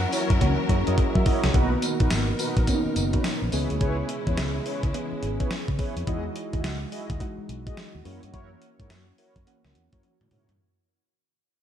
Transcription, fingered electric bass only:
0.30 0.38 F#2 medium
0.41 0.54 C#2 loud
0.69 0.82 F#2 medium
0.88 0.95 F#2 medium
1.15 1.23 F#3 medium
1.44 1.51 C2 medium
1.54 1.75 B1 loud
2.00 2.08 A#1 medium
2.11 2.31 G#1 medium
2.57 2.64 A#1 medium
2.86 muted fingered electric bass stroke soft
2.96 3.16 F#1 loud
3.42 3.50 A#1 medium
3.53 3.66 C#2 loud
3.71 3.78 D2 medium
3.81 4.01 C#2 loud
4.27 4.35 E2 medium
4.38 4.58 C#2 medium
4.83 4.91 C#2 medium
5.12 muted fingered electric bass stroke soft
5.23 5.43 G#1 medium
5.68 5.76 C#3 medium
5.97 6.04 F2 medium
6.07 6.28 E2 loud
6.54 6.61 D#2 medium
6.64 6.84 C#2 medium
7.10 7.17 D#2 medium
7.38 muted fingered electric bass stroke soft
7.49 7.69 B1 medium
7.95 8.02 D#2 medium
8.06 8.18 F#2 loud
8.23 8.31 G2 medium
8.34 8.54 F#2 medium
8.80 8.87 G#2 medium
8.90 9.11 F#2 medium
9.36 9.44 F#2 medium
9.65 9.72 C#2 medium
9.75 9.88 E2 medium
9.93 10.00 F#2 medium
10.21 10.29 A2 medium
10.32 10.44 G#2 medium
10.49 10.57 G2 medium

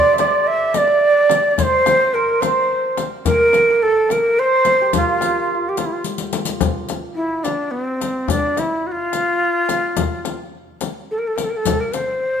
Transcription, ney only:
0.00 0.18 D5 loud
0.19 0.49 D5 medium
0.47 0.76 E5 loud
0.75 1.51 D5 loud
0.75 0.79 D#5 loud
1.51 1.61 D5 medium
1.60 2.15 C5 loud
1.60 1.64 C#5 loud
2.14 2.43 A#4 medium
2.41 3.05 C5 medium
3.26 3.84 A#4 loud
3.83 4.13 A4 medium
4.12 4.41 A#4 medium
4.39 4.94 C5 loud
4.96 5.70 F4 medium
5.69 5.80 G4 medium
5.78 5.87 F4 medium
5.86 5.94 E4 medium
5.93 6.04 F4 medium
7.15 7.45 E4 medium
7.44 7.73 D4 medium
7.71 7.82 B3 medium
7.82 8.32 C4 medium
8.30 8.60 D4 loud
8.59 8.88 E4 medium
8.87 8.93 F#4 medium
8.92 10.38 F4 loud
11.11 11.20 A4 medium
11.18 11.29 A#4 medium
11.27 11.38 A4 medium
11.36 11.46 A#4 medium
11.44 11.51 A4 medium
11.50 11.58 A#4 medium
11.57 11.82 A4 medium
11.80 11.94 A#4 medium
11.93 12.40 C5 medium

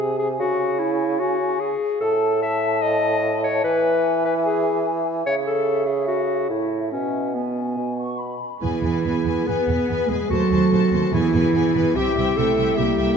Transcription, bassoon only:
0.00 0.36 C3 medium
0.40 1.71 C#3 medium
2.01 3.59 A2 medium
3.63 5.22 E3 medium
5.26 6.51 C#3 medium
6.50 6.92 A2 soft
6.93 7.76 B2 soft
7.77 8.39 B2 soft

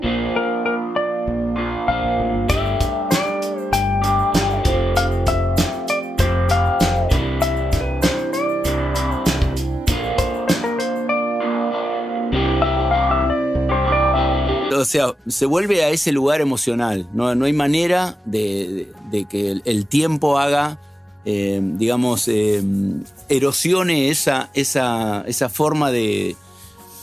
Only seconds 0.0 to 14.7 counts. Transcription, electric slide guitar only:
0.36 0.64 A#4 medium
0.66 0.74 A#4 medium
0.96 1.84 D5 medium
1.88 2.49 F5 medium
2.50 3.10 E5 medium
3.11 3.60 D5 medium
3.60 3.75 C5 medium
3.73 4.61 G5 medium
4.97 5.05 F5 loud
5.28 5.89 E5 medium
5.90 5.98 D5 medium
6.20 6.51 C5 medium
6.51 7.08 F5 medium
7.42 7.80 E5 loud
7.81 8.01 B4 medium
8.02 8.33 C5 medium
8.33 9.15 D5 medium
9.15 9.53 C5 medium
10.18 10.46 C5 medium
10.48 10.53 C5 medium
10.64 10.80 A#4 medium
10.79 11.08 C5 medium
11.09 11.98 D5 medium
12.62 12.91 E5 medium
12.91 13.11 F5 loud
13.11 13.34 E5 medium
13.30 13.70 D5 medium
13.72 13.92 C5 medium
13.92 14.13 D5 medium
14.14 14.58 E5 medium

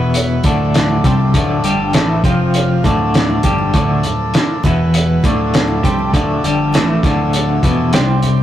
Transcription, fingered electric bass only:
0.00 0.40 E1 medium
0.44 1.00 D1 medium
1.04 1.32 C2 medium
1.34 1.62 D1 medium
1.64 1.92 G1 medium
1.94 2.22 A1 medium
2.23 2.80 F1 medium
2.84 3.40 D1 medium
3.44 3.72 G1 medium
3.73 4.02 D1 medium
4.06 4.33 D1 medium
4.64 5.20 E1 medium
5.24 5.80 D1 medium
5.84 6.12 C2 medium
6.14 6.42 D1 medium
6.44 6.72 G1 medium
6.75 7.03 A1 medium
7.04 7.60 D1 medium
7.63 7.92 E1 medium
7.94 8.42 C2 medium

